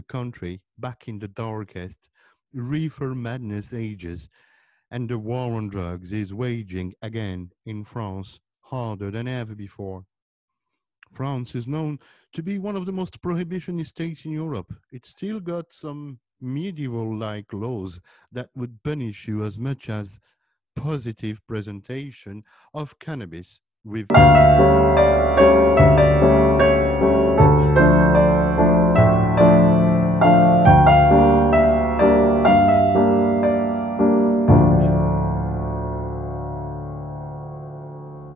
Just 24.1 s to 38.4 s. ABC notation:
X:1
M:4/4
L:1/16
Q:1/4=69
K:Dm
V:1 name="Grand piano"
f e3 d2 ^c2 e d3 c4 | A2 c2 d4 e2 d4 f2 | g f3 e2 d2 f e3 d4 | [D,,A,,F,A,DFd]16 |]
V:2 name="Grand piano"
D,,2 [G,A,^C]4 [G,A,C]2 D,,2 [G,A,C]4 [G,A,C]2 | D,,2 [F,A,D]4 [F,A,D]2 A,,2 [F,A,D]4 [F,A,D]2 | D,,2 [G,B,D]4 [G,B,D]2 G,,2 [G,B,D]4 [G,B,D]2 | z16 |]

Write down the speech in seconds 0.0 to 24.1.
country back in the darkest, reefer madness ages and the war on drugs is waging again in France harder than ever before. France is known to be one of the most prohibitionist states in Europe. It's still got some medieval like laws that would punish you as much as positive presentation of cannabis with